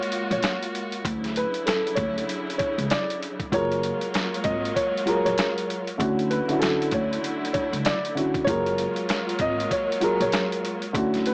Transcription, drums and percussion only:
0.02 closed hi-hat
0.12 closed hi-hat
0.31 closed hi-hat
0.43 snare, closed hi-hat
0.63 closed hi-hat
0.75 closed hi-hat
0.92 closed hi-hat
1.05 kick, closed hi-hat
1.24 snare, closed hi-hat
1.36 closed hi-hat
1.54 closed hi-hat
1.67 snare, closed hi-hat
1.87 closed hi-hat
1.96 kick, closed hi-hat
2.18 closed hi-hat
2.29 closed hi-hat
2.50 closed hi-hat
2.59 kick, closed hi-hat
2.79 closed hi-hat
2.90 snare, closed hi-hat
3.10 closed hi-hat
3.22 closed hi-hat
3.40 kick, closed hi-hat
3.52 kick, closed hi-hat
3.72 closed hi-hat
3.83 closed hi-hat
4.01 closed hi-hat
4.14 snare, closed hi-hat
4.34 closed hi-hat
4.44 kick, closed hi-hat
4.65 closed hi-hat
4.76 kick, closed hi-hat
4.97 closed hi-hat
5.07 closed hi-hat
5.26 closed hi-hat
5.38 snare, closed hi-hat
5.58 closed hi-hat
5.70 closed hi-hat
5.87 closed hi-hat
6.00 kick, closed hi-hat
6.19 closed hi-hat
6.31 closed hi-hat
6.49 closed hi-hat
6.62 snare, closed hi-hat
6.82 closed hi-hat
6.91 kick, closed hi-hat
7.13 closed hi-hat
7.24 closed hi-hat
7.45 closed hi-hat
7.54 kick, closed hi-hat
7.73 closed hi-hat
7.85 snare, closed hi-hat
8.05 closed hi-hat
8.17 closed hi-hat
8.34 kick, closed hi-hat
8.47 kick, closed hi-hat
8.66 closed hi-hat
8.78 closed hi-hat
8.96 closed hi-hat
9.09 snare, closed hi-hat
9.29 closed hi-hat
9.39 kick, closed hi-hat
9.60 closed hi-hat
9.71 kick, closed hi-hat
9.92 closed hi-hat
10.01 closed hi-hat
10.21 closed hi-hat
10.32 snare, closed hi-hat
10.52 closed hi-hat
10.65 closed hi-hat
10.82 closed hi-hat
10.94 kick, closed hi-hat
11.14 snare, closed hi-hat
11.26 closed hi-hat

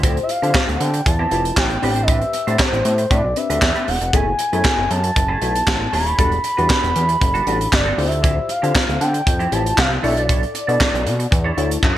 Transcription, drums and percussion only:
0.03 kick, closed hi-hat
0.17 closed hi-hat
0.29 closed hi-hat
0.43 closed hi-hat
0.54 kick, snare, clap
0.69 closed hi-hat
0.81 closed hi-hat
0.94 closed hi-hat
1.06 kick, closed hi-hat
1.31 closed hi-hat
1.45 closed hi-hat
1.57 kick, snare, clap
1.70 closed hi-hat
1.83 open hi-hat
1.96 closed hi-hat
2.08 kick, closed hi-hat
2.21 closed hi-hat
2.33 closed hi-hat
2.48 closed hi-hat
2.59 kick, snare, clap
2.73 closed hi-hat
2.85 closed hi-hat
2.98 closed hi-hat
3.11 kick, closed hi-hat
3.36 closed hi-hat
3.50 closed hi-hat
3.62 kick, snare, clap
3.75 closed hi-hat
3.88 open hi-hat
4.01 closed hi-hat
4.13 kick, closed hi-hat
4.39 closed hi-hat
4.53 closed hi-hat
4.65 kick, snare, clap
4.91 closed hi-hat
5.04 closed hi-hat
5.16 kick, closed hi-hat
5.42 closed hi-hat
5.55 closed hi-hat
5.67 kick, snare, clap
5.93 open hi-hat
6.06 closed hi-hat
6.19 kick, closed hi-hat
6.32 closed hi-hat
6.44 closed hi-hat
6.58 closed hi-hat
6.70 kick, snare, clap
6.84 closed hi-hat
6.96 closed hi-hat
7.09 closed hi-hat
7.21 kick, closed hi-hat
7.35 closed hi-hat
7.47 closed hi-hat
7.61 closed hi-hat
7.72 kick, snare, clap
7.99 open hi-hat
8.12 closed hi-hat
8.24 kick, closed hi-hat
8.49 closed hi-hat
8.64 closed hi-hat
8.75 kick, snare, clap
8.89 closed hi-hat
9.01 closed hi-hat
9.14 closed hi-hat
9.27 kick, closed hi-hat
9.40 closed hi-hat
9.52 closed hi-hat
9.66 closed hi-hat
9.78 kick, snare, clap
10.04 open hi-hat
10.17 closed hi-hat
10.29 kick, closed hi-hat
10.43 closed hi-hat
10.55 closed hi-hat
10.69 closed hi-hat
10.80 kick, snare, clap
10.95 closed hi-hat
11.07 closed hi-hat
11.20 closed hi-hat
11.32 kick, closed hi-hat
11.58 closed hi-hat
11.71 closed hi-hat
11.83 kick, clap

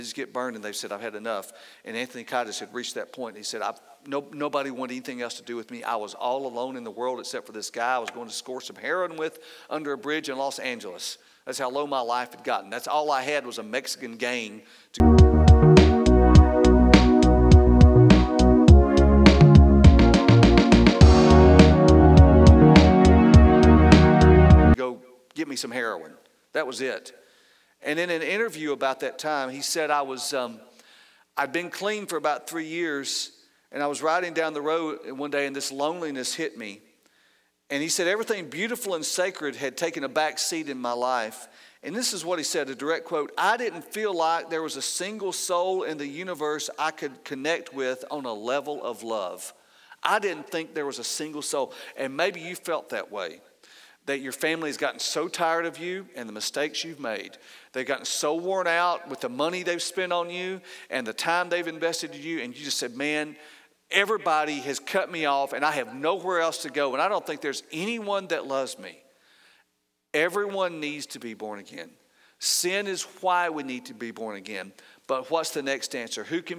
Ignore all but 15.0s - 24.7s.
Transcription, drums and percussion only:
15.18 kick, closed hi-hat
15.48 kick, closed hi-hat
15.77 snare, closed hi-hat
16.06 closed hi-hat
16.35 kick, closed hi-hat
16.65 closed hi-hat
16.94 snare, closed hi-hat
17.23 closed hi-hat
17.52 kick, closed hi-hat
17.81 kick, closed hi-hat
18.10 snare, closed hi-hat
18.39 closed hi-hat
18.68 kick, closed hi-hat
18.97 closed hi-hat
19.26 snare, closed hi-hat
19.41 mid tom
19.55 kick, closed hi-hat
19.84 kick, snare, closed hi-hat
19.99 snare
20.14 snare, closed hi-hat
20.28 snare
20.43 snare, closed hi-hat
20.57 snare
20.72 snare, closed hi-hat
20.87 snare
21.01 kick, closed hi-hat, crash
21.30 closed hi-hat
21.59 snare, closed hi-hat
21.88 closed hi-hat
22.17 kick, closed hi-hat
22.47 kick, closed hi-hat
22.76 snare, closed hi-hat
23.05 closed hi-hat
23.34 kick, closed hi-hat
23.63 closed hi-hat
23.92 snare, closed hi-hat
24.21 closed hi-hat
24.50 kick, closed hi-hat

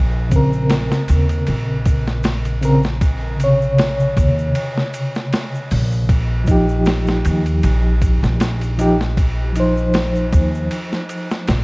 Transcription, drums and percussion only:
0.32 kick, ride, shaker
0.53 shaker
0.70 snare, ride, shaker
0.92 snare, shaker
1.08 ride, shaker
1.29 ride, shaker
1.47 ride, shaker
1.85 kick, ride, shaker
2.07 snare, shaker
2.23 snare, ride, shaker
2.45 ride, shaker
2.63 ride, shaker
2.83 snare, shaker
3.01 kick, ride, shaker
3.40 ride, shaker
3.62 shaker
3.78 snare, ride, shaker
4.00 shaker
4.17 kick, ride, shaker
4.38 shaker
4.55 ride, shaker
4.77 snare
4.94 ride, shaker
5.15 snare, shaker
5.32 snare, ride, shaker
5.54 shaker
5.71 open hi-hat, shaker
5.92 shaker
6.09 kick, ride, shaker
6.47 kick, ride, shaker
6.69 shaker
6.85 snare, ride, shaker
7.07 snare, shaker
7.25 ride, shaker
7.46 ride, shaker
7.63 ride, shaker
8.02 kick, ride, shaker
8.23 snare, shaker
8.40 snare, ride, shaker
8.61 ride, shaker
8.79 ride, shaker
9.01 snare, shaker
9.17 kick, ride, shaker
9.56 ride, shaker
9.77 shaker
9.94 snare, ride, shaker
10.15 shaker
10.32 kick, ride, shaker
10.55 shaker
10.71 ride, shaker
10.93 snare, shaker
11.09 ride, shaker
11.31 snare, shaker
11.48 snare, ride, shaker

